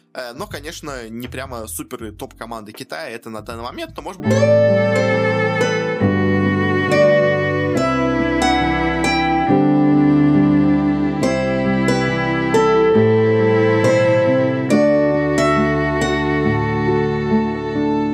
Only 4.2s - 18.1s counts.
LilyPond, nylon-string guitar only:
\new Staff \with { instrumentName = "Nylon-string guitar" } { \clef bass \time 4/4 \key a \dorian \tempo 4 = 69 << { g'8 g4. <d b d' fis'>8 b4. | e'8 b4. <g c' g'>8 c'4. | e'8 g4. g'8 g4. | <a d' fis'>8 d'2 fis'4 d'8 | } \\ { a,4 e4 g,4 d4 | c4 e4 d4 g4 | c4 e4 a,4 b,8 c8 | d4 a4 a,4 a4 | } >> }